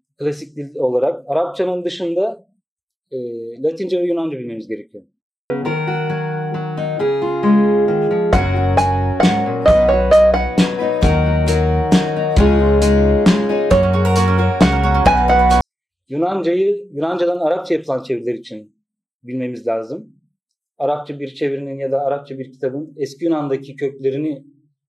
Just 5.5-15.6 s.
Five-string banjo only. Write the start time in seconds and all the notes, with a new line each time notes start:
8.33 F#5
8.77 G#5
9.20 F#5
9.66 D#5
9.89 C#5
10.11 D#5
10.34 F#5
13.71 C#5
14.62 F#5
15.07 G#5
15.29 F#5